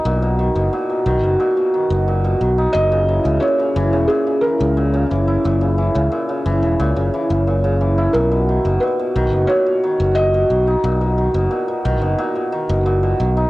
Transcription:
X:1
M:4/4
L:1/16
Q:1/4=89
K:B
V:1 name="Felt piano"
z16 | d4 c4 G2 A4 z2 | z16 | A4 B4 c4 d3 z |
z16 |]
V:2 name="Hammered dulcimer" clef=bass
A,, B,, D, B,, A,, B,, D, B,, A,, B,, D, B,, A,, B,, D, D | A,, C, E, C, A,, C, E, C, A,, C, E, C, A,, C, E, E | A,, C, E, C, A,, C, E, C, A,, C, E, C, A,, C, E, E | A,, B,, D, B,, A,, B,, D, B,, A,, B,, D, B,, A,, B,, D, D |
A,, B,, D, B,, A,, B,, D, B,, A,, B,, D, B,, A,, B,, D, D |]
V:3 name="Fingered electric bass" clef=bass
B,,,3 F,,, z2 B,,, F,,, z3 F,,,3 B,,, z | F,,,3 C,, z2 F,,, E,,, z3 C,,3 F,,, z | F,,,3 C,, z2 F,,, E,,, C,, F,,, z F,,,4- F,,, | B,,,3 F,,, z2 B,,, F,,, z3 F,,,3 B,,, z |
B,,,3 F,,, z2 B,,, F,,, z3 F,,,3 B,,, z |]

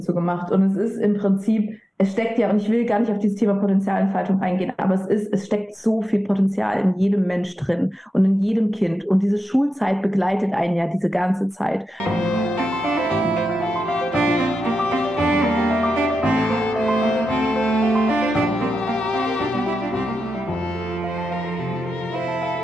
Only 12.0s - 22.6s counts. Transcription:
X:1
M:4/4
L:1/16
Q:1/4=113
K:F
V:1 name="Grand piano"
A,,, F, c F f c' f c A,,, F, c F f c' f c | B,,, F, d F f d' f d E,, G, d G e d' e d | A,,, A, c A e c' e c D,, A, c A f c' f c | B,,, G, B G f b f B =B,,, G, G F C,, G, G E |
F,, F, A F f a f A C, F, A F f a f A |]
V:2 name="Violin"
c4 A4 G2 F2 A2 G2 | F4 G4 A4 G4 | A4 c4 A4 G2 F2 | G12 G4 |
A4 c2 B2 A2 B2 c2 A2 |]
V:3 name="Cello"
F,2 A,2 C2 D E6- E z2 | D2 C2 B,2 C2 D2 B,4 D2 | C2 B,2 A,2 B,2 C2 A,4 D2 | D2 C2 B,2 C2 D =B, E D C _B, A, G, |
F,12 E4 |]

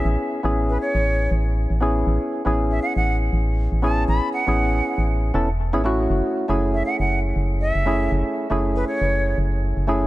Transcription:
X:1
M:4/4
L:1/16
Q:"Swing 16ths" 1/4=119
K:A
V:1 name="Flute"
z4 z B c4 z6 | z4 z e f f2 z4 z a2 | b2 f6 z8 | z4 z e f f2 z3 e4 |
z4 z B c4 z6 |]
V:2 name="Synth stab"
[B,CEG]3 [B,CEG]8- [B,CEG]3 [B,CEG]2- | [B,CEG]3 [B,CEG]8- [B,CEG]3 [B,CEG]2- | [B,CEG]3 [B,CEG]6- [B,CEG] [B,CEA] z2 [B,CEG] [A,CEF]2- | [A,CEF]3 [A,CEG]8- [A,CEG]3 [A,CEG]2- |
[A,CEG]3 [A,CEG]8- [A,CEG]3 [A,CEG]2 |]
V:3 name="FM bass" clef=bass
A,,, z2 A,,,3 z A,,,3 A,,,3 A,,,3 | A,,, z2 A,,,3 z A,,,3 A,,,3 A,,,3 | A,,, z2 A,,,3 z A,,,3 E,,,3 A,,,3 | F,,, z2 F,,,3 z F,,,3 F,,,3 F,,,3 |
F,,, z2 F,,,3 z F,,,3 F,,,3 F,,,3 |]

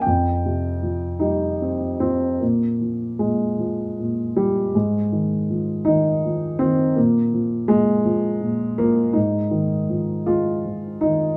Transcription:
X:1
M:6/8
L:1/8
Q:3/8=53
K:Fm
V:1 name="Grand piano"
g3 E2 C | B,2 A,3 G, | A,3 E2 C | B,2 A,3 B, |
E3 F2 E |]
V:2 name="Grand piano" clef=bass
F,, C, F, G, C F, | B,, F, B,, F, B,, F, | A,, E, F, E, F, E, | B,, F, B,, F, B,, F, |
A,, E, F, A, F, E, |]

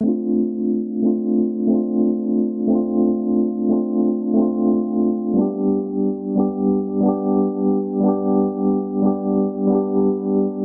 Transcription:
X:1
M:4/4
L:1/8
Q:"Swing 16ths" 1/4=90
K:Ddor
V:1 name="Tine electric piano"
[A,CDF]3 [A,CDF]2 [A,CDF]3 | [A,CDF]3 [A,CDF]2 [A,CDF]3 | [G,B,DG]3 [G,B,DG]2 [G,B,DG]3 | [G,B,DG]3 [G,B,DG]2 [G,B,DG]3 |]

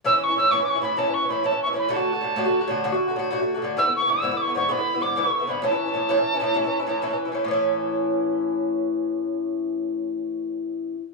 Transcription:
X:1
M:12/8
L:1/16
Q:3/8=129
K:A
V:1 name="Tin whistle"
e'2 c'2 e'2 c'3/2 d'/2 c'2 b2 a2 c'2 b2 a2 c'2 b2 | a12 z12 | e'2 c'2 e'3- e'/2 d'/2 c'2 c'2 b4 d'2 c'4 b2 | a16- a4 z4 |
z24 | z24 |]
V:2 name="Bouzouki"
[A,,E,CE] [E,CE]2 [E,CE] [A,,E,CE]2 [A,,E,CE] [E,CE]2 [E,CE] [A,,E,CE]2 [A,,E,CE] [E,CE]2 [E,CE] [A,,E,CE]2 [A,,E,CE] [E,CE]2 [E,CE] [A,,E,CE]2 | [A,,D,A,F] [D,A,F]2 [D,A,F] [A,,D,A,F]2 [A,,D,A,F] [D,A,F]2 [D,A,F] [A,,D,A,F]2 [A,,D,A,F] [D,A,F]2 [D,A,F] [A,,D,A,F]2 [A,,D,A,F] [D,A,F]2 [D,A,F] [A,,D,A,F]2 | [G,,D,B,E] [D,B,E]2 [D,B,E] [G,,D,B,E]2 [G,,D,B,E] [D,B,E]2 [D,B,E] [G,,D,B,E]2 [G,,D,B,E] [D,B,E]2 [D,B,E] [G,,D,B,E]2 [G,,D,B,E] [D,B,E]2 [D,B,E] [G,,D,B,E]2 | [A,,E,CE] [E,CE]2 [E,CE] [A,,E,CE]2 [A,,E,CE] [E,CE]2 [E,CE] [A,,E,CE]2 [A,,E,CE] [E,CE]2 [E,CE] [A,,E,CE]2 [A,,E,CE] [E,CE]2 [E,CE] [A,,E,CE]2 |
[A,,E,CE]24- | [A,,E,CE]24 |]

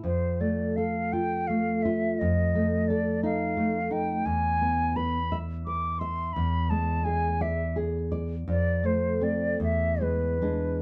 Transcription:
X:1
M:6/8
L:1/8
Q:3/8=57
K:Ephr
V:1 name="Flute"
c d f g f e | _e2 d f2 g | ^g2 b2 d' c' | b a ^g e z2 |
d c d e B2 |]
V:2 name="Nylon-string guitar"
F,, A, A F A, F | F,, A, A _E A, E | E,, B, B e B e | E,, ^G, ^G d G d |
F,, A, [A,C] E,, ^G, [G,D] |]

